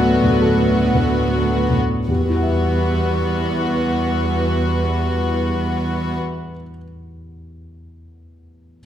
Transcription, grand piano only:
0, 0, Header, 1, 2, 480
1, 0, Start_track
1, 0, Key_signature, 1, "minor"
1, 0, Tempo, 1050788
1, 429, Tempo, 1119403
1, 919, Time_signature, 3, 2, 24, 8
1, 3821, End_track
2, 0, Start_track
2, 0, Title_t, "Grand piano"
2, 0, Program_c, 0, 0
2, 0, Control_c, 0, 64, 127
2, 0, Note_on_c, 0, 38, 38
2, 0, Note_on_c, 0, 45, 29
2, 0, Note_on_c, 0, 59, 33
2, 0, Note_on_c, 0, 71, 61
2, 0, Note_on_c, 0, 74, 59
2, 105, Note_off_c, 0, 45, 0
2, 105, Note_on_c, 0, 45, 26
2, 168, Note_off_c, 0, 71, 0
2, 189, Note_on_c, 0, 69, 51
2, 201, Note_off_c, 0, 59, 0
2, 263, Note_on_c, 0, 59, 32
2, 362, Note_off_c, 0, 45, 0
2, 414, Note_off_c, 0, 69, 0
2, 429, Note_on_c, 0, 45, 29
2, 434, Note_on_c, 0, 71, 43
2, 524, Note_off_c, 0, 59, 0
2, 591, Note_on_c, 0, 59, 23
2, 689, Note_off_c, 0, 45, 0
2, 756, Note_on_c, 0, 45, 23
2, 855, Note_off_c, 0, 59, 0
2, 902, Note_off_c, 0, 38, 0
2, 905, Note_off_c, 0, 71, 0
2, 919, Note_off_c, 0, 45, 0
2, 919, Note_on_c, 0, 40, 26
2, 927, Note_on_c, 0, 67, 37
2, 931, Control_c, 0, 64, 0
2, 933, Note_off_c, 0, 74, 0
2, 949, Note_on_c, 0, 52, 25
2, 979, Note_on_c, 0, 59, 24
2, 1006, Control_c, 0, 64, 127
2, 1009, Note_on_c, 0, 64, 27
2, 1040, Note_on_c, 0, 78, 29
2, 1069, Note_on_c, 0, 76, 28
2, 2809, Note_off_c, 0, 40, 0
2, 2817, Note_off_c, 0, 67, 0
2, 2839, Note_off_c, 0, 52, 0
2, 2869, Note_off_c, 0, 59, 0
2, 2899, Note_off_c, 0, 64, 0
2, 2930, Note_off_c, 0, 78, 0
2, 2959, Note_off_c, 0, 76, 0
2, 3798, Control_c, 0, 64, 0
2, 3821, End_track
0, 0, End_of_file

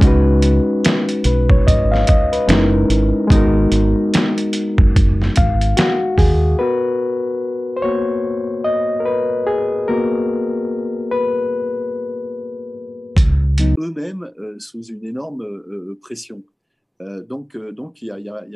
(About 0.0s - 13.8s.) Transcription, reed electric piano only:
0, 0, Header, 1, 2, 480
1, 0, Start_track
1, 0, Tempo, 821918
1, 9, Time_signature, 4, 2, 24, 8
1, 8034, End_track
2, 0, Start_track
2, 0, Title_t, "Reed electric piano"
2, 0, Program_c, 0, 4
2, 0, Control_c, 0, 64, 127
2, 0, Note_on_c, 0, 56, 77
2, 2, Note_on_c, 0, 61, 70
2, 16, Note_on_c, 0, 63, 68
2, 17, Control_c, 0, 64, 0
2, 27, Note_on_c, 0, 66, 76
2, 40, Note_on_c, 0, 71, 83
2, 130, Control_c, 0, 64, 127
2, 731, Note_off_c, 0, 71, 0
2, 737, Note_on_c, 0, 71, 54
2, 870, Note_off_c, 0, 71, 0
2, 878, Note_on_c, 0, 73, 68
2, 967, Note_off_c, 0, 73, 0
2, 974, Note_on_c, 0, 75, 71
2, 1109, Note_off_c, 0, 75, 0
2, 1119, Note_on_c, 0, 77, 64
2, 1207, Note_off_c, 0, 77, 0
2, 1216, Note_on_c, 0, 75, 64
2, 1350, Note_off_c, 0, 75, 0
2, 1358, Note_on_c, 0, 71, 61
2, 1416, Note_off_c, 0, 56, 0
2, 1423, Note_off_c, 0, 61, 0
2, 1429, Note_off_c, 0, 63, 0
2, 1435, Note_off_c, 0, 66, 0
2, 1444, Note_on_c, 0, 56, 72
2, 1449, Note_on_c, 0, 61, 64
2, 1456, Note_on_c, 0, 63, 70
2, 1458, Control_c, 0, 64, 0
2, 1463, Note_on_c, 0, 64, 68
2, 1469, Note_on_c, 0, 70, 78
2, 1557, Control_c, 0, 64, 127
2, 1584, Note_off_c, 0, 71, 0
2, 1905, Note_off_c, 0, 56, 0
2, 1912, Note_on_c, 0, 56, 72
2, 1925, Note_on_c, 0, 59, 69
2, 1929, Note_off_c, 0, 61, 0
2, 1930, Note_off_c, 0, 63, 0
2, 1936, Note_off_c, 0, 64, 0
2, 1937, Note_on_c, 0, 63, 73
2, 1938, Control_c, 0, 64, 0
2, 1939, Note_off_c, 0, 70, 0
2, 1950, Note_on_c, 0, 66, 70
2, 1963, Note_on_c, 0, 70, 82
2, 2033, Control_c, 0, 64, 127
2, 3137, Note_on_c, 0, 77, 65
2, 3357, Note_off_c, 0, 77, 0
2, 3362, Note_off_c, 0, 66, 0
2, 3369, Note_on_c, 0, 66, 86
2, 3377, Note_on_c, 0, 78, 64
2, 3593, Note_off_c, 0, 66, 0
2, 3608, Note_on_c, 0, 68, 86
2, 3817, Note_off_c, 0, 56, 0
2, 3824, Note_off_c, 0, 59, 0
2, 3830, Note_off_c, 0, 63, 0
2, 3830, Note_off_c, 0, 78, 0
2, 3843, Note_off_c, 0, 70, 0
2, 3847, Note_on_c, 0, 71, 88
2, 3852, Note_on_c, 0, 70, 51
2, 3856, Note_off_c, 0, 68, 0
2, 3856, Note_on_c, 0, 59, 47
2, 3857, Control_c, 0, 64, 0
2, 3859, Note_on_c, 0, 66, 54
2, 3957, Control_c, 0, 64, 127
2, 4188, Note_off_c, 0, 70, 0
2, 4190, Note_off_c, 0, 59, 0
2, 4192, Note_off_c, 0, 66, 0
2, 4535, Note_on_c, 0, 72, 70
2, 4556, Note_off_c, 0, 71, 0
2, 4569, Note_off_c, 0, 72, 0
2, 4569, Note_on_c, 0, 73, 80
2, 4576, Note_on_c, 0, 58, 38
2, 4578, Note_on_c, 0, 59, 34
2, 4579, Note_on_c, 0, 66, 49
2, 4789, Note_off_c, 0, 58, 0
2, 4790, Note_off_c, 0, 59, 0
2, 4791, Note_off_c, 0, 66, 0
2, 5048, Note_on_c, 0, 75, 87
2, 5063, Note_off_c, 0, 73, 0
2, 5256, Note_on_c, 0, 70, 57
2, 5262, Note_off_c, 0, 75, 0
2, 5288, Note_on_c, 0, 71, 77
2, 5289, Note_off_c, 0, 70, 0
2, 5528, Note_on_c, 0, 68, 88
2, 5536, Note_off_c, 0, 71, 0
2, 5769, Note_on_c, 0, 70, 84
2, 5774, Note_on_c, 0, 58, 55
2, 5776, Note_off_c, 0, 68, 0
2, 5777, Note_on_c, 0, 59, 49
2, 5780, Note_on_c, 0, 66, 54
2, 6466, Note_off_c, 0, 70, 0
2, 6468, Note_off_c, 0, 58, 0
2, 6470, Note_off_c, 0, 59, 0
2, 6472, Note_off_c, 0, 66, 0
2, 6491, Note_on_c, 0, 71, 76
2, 7427, Note_off_c, 0, 71, 0
2, 7696, Control_c, 0, 64, 0
2, 7794, Control_c, 0, 64, 127
2, 7936, Note_on_c, 0, 54, 45
2, 7939, Note_on_c, 0, 59, 41
2, 7943, Note_on_c, 0, 63, 49
2, 8034, Note_off_c, 0, 54, 0
2, 8034, Note_off_c, 0, 59, 0
2, 8034, Note_off_c, 0, 63, 0
2, 8034, End_track
0, 0, End_of_file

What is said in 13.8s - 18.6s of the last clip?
eux-mêmes sous une énorme pression. donc, donc il y a, y, a, y